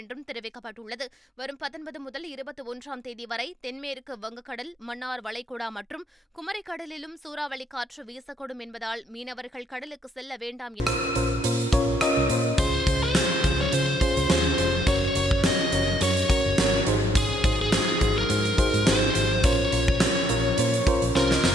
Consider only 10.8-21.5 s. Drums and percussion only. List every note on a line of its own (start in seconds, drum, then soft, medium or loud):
10.87 cross-stick loud
10.87 closed hi-hat medium
11.15 closed hi-hat medium
11.44 closed hi-hat medium
11.60 closed hi-hat soft
11.73 kick medium
11.73 closed hi-hat medium
12.01 cross-stick loud
12.01 closed hi-hat medium
12.30 closed hi-hat medium
12.58 kick loud
12.58 closed hi-hat medium
12.87 kick loud
12.87 closed hi-hat medium
13.15 snare loud
13.15 closed hi-hat medium
13.44 kick medium
13.44 closed hi-hat medium
13.72 closed hi-hat medium
14.01 kick medium
14.01 closed hi-hat medium
14.17 closed hi-hat soft
14.30 snare loud
14.30 closed hi-hat medium
14.58 closed hi-hat medium
14.87 kick loud
14.87 closed hi-hat medium
15.15 closed hi-hat medium
15.31 kick medium
15.44 snare loud
15.44 closed hi-hat medium
15.72 closed hi-hat medium
16.01 closed hi-hat medium
16.17 closed hi-hat soft
16.30 kick medium
16.30 closed hi-hat medium
16.58 snare loud
16.58 closed hi-hat medium
16.87 closed hi-hat medium
17.15 kick loud
17.15 closed hi-hat medium
17.44 kick loud
17.44 closed hi-hat medium
17.72 snare loud
17.72 closed hi-hat medium
18.01 kick medium
18.01 closed hi-hat medium
18.30 closed hi-hat medium
18.45 closed hi-hat soft
18.58 kick medium
18.58 closed hi-hat medium
18.74 closed hi-hat medium
18.87 snare loud
18.87 closed hi-hat medium
19.15 closed hi-hat medium
19.44 kick loud
19.44 closed hi-hat medium
19.72 closed hi-hat medium
19.88 kick medium
20.00 snare loud
20.00 closed hi-hat medium
20.29 closed hi-hat medium
20.58 closed hi-hat medium
20.74 closed hi-hat soft
20.87 kick medium
20.87 closed hi-hat medium
21.02 closed hi-hat medium
21.15 snare medium
21.31 snare medium
21.44 snare medium